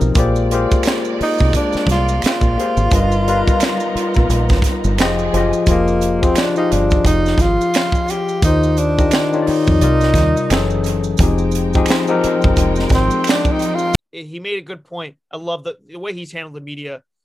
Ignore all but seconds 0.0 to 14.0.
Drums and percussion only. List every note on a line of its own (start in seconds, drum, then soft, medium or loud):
0.01 maracas soft
0.15 kick loud
0.15 closed hi-hat medium
0.15 maracas medium
0.36 maracas soft
0.51 closed hi-hat medium
0.71 kick medium
0.71 maracas soft
0.83 finger snap medium
0.83 closed hi-hat medium
0.83 maracas medium
0.87 finger snap medium
0.87 snare loud
1.05 maracas soft
1.21 open hi-hat medium
1.38 kick medium
1.38 maracas soft
1.53 kick medium
1.53 closed hi-hat medium
1.53 maracas medium
1.73 snare soft
1.73 maracas soft
1.87 kick medium
1.87 closed hi-hat medium
1.91 snare soft
2.09 maracas medium
2.22 finger snap medium
2.22 closed hi-hat medium
2.22 maracas medium
2.26 finger snap medium
2.26 snare loud
2.41 kick medium
2.41 maracas soft
2.59 closed hi-hat medium
2.77 maracas soft
2.91 kick loud
2.91 closed hi-hat medium
2.91 maracas medium
3.12 maracas soft
3.28 closed hi-hat medium
3.48 kick medium
3.48 maracas soft
3.60 finger snap medium
3.60 snare loud
3.60 closed hi-hat medium
3.60 maracas medium
3.64 finger snap medium
3.80 maracas soft
3.97 closed hi-hat medium
4.14 kick medium
4.14 maracas soft
4.30 closed hi-hat medium
4.30 maracas medium
4.49 kick medium
4.49 snare soft
4.49 maracas soft
4.62 kick medium
4.62 snare soft
4.62 closed hi-hat medium
4.84 maracas soft
4.98 finger snap medium
4.98 snare loud
4.98 closed hi-hat medium
4.98 maracas medium
5.02 finger snap medium
5.19 maracas soft
5.34 closed hi-hat medium
5.53 maracas soft
5.66 kick loud
5.66 closed hi-hat medium
5.66 maracas medium
5.88 maracas soft
6.01 closed hi-hat medium
6.01 maracas soft
6.23 kick medium
6.23 maracas soft
6.36 finger snap medium
6.36 snare loud
6.36 closed hi-hat medium
6.36 maracas medium
6.39 finger snap medium
6.56 maracas soft
6.72 closed hi-hat medium
6.90 kick medium
6.90 maracas soft
7.05 kick medium
7.05 closed hi-hat medium
7.05 maracas medium
7.26 snare soft
7.26 maracas soft
7.38 kick medium
7.38 snare soft
7.38 closed hi-hat medium
7.38 maracas soft
7.61 maracas medium
7.74 finger snap medium
7.74 snare loud
7.74 closed hi-hat medium
7.74 maracas medium
7.77 finger snap medium
7.92 kick medium
7.92 maracas soft
8.08 closed hi-hat medium
8.08 maracas soft
8.29 maracas soft
8.42 kick loud
8.42 closed hi-hat medium
8.42 maracas medium
8.63 maracas soft
8.77 closed hi-hat medium
8.77 maracas medium
8.99 kick medium
8.99 maracas soft
9.11 finger snap medium
9.11 snare loud
9.11 closed hi-hat medium
9.11 maracas medium
9.14 finger snap medium
9.33 maracas soft
9.47 open hi-hat medium
9.67 kick medium
9.67 maracas soft
9.81 closed hi-hat medium
9.81 maracas medium
10.01 snare soft
10.01 maracas soft
10.14 kick medium
10.14 snare soft
10.14 closed hi-hat medium
10.14 maracas soft
10.37 maracas soft
10.50 finger snap medium
10.50 snare loud
10.50 closed hi-hat medium
10.50 maracas medium
10.54 finger snap medium
10.70 maracas soft
10.84 closed hi-hat medium
10.84 maracas soft
11.04 maracas soft
11.17 kick loud
11.17 closed hi-hat medium
11.17 maracas medium
11.38 maracas soft
11.51 closed hi-hat medium
11.51 maracas medium
11.73 kick medium
11.73 maracas soft
11.86 finger snap medium
11.86 closed hi-hat medium
11.86 maracas medium
11.90 finger snap medium
11.90 snare loud
12.07 maracas soft
12.24 closed hi-hat medium
12.41 kick medium
12.41 maracas soft
12.56 kick medium
12.56 closed hi-hat medium
12.56 maracas medium
12.76 snare soft
12.76 maracas soft
12.89 kick medium
12.89 closed hi-hat medium
12.89 maracas medium
12.94 snare soft
13.11 maracas medium
13.24 finger snap medium
13.24 closed hi-hat medium
13.24 maracas medium
13.29 finger snap medium
13.29 snare loud
13.45 kick medium
13.45 maracas soft
13.59 closed hi-hat medium
13.59 maracas soft
13.79 maracas soft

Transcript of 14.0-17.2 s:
he made a good point. I love the, the way he's handled the media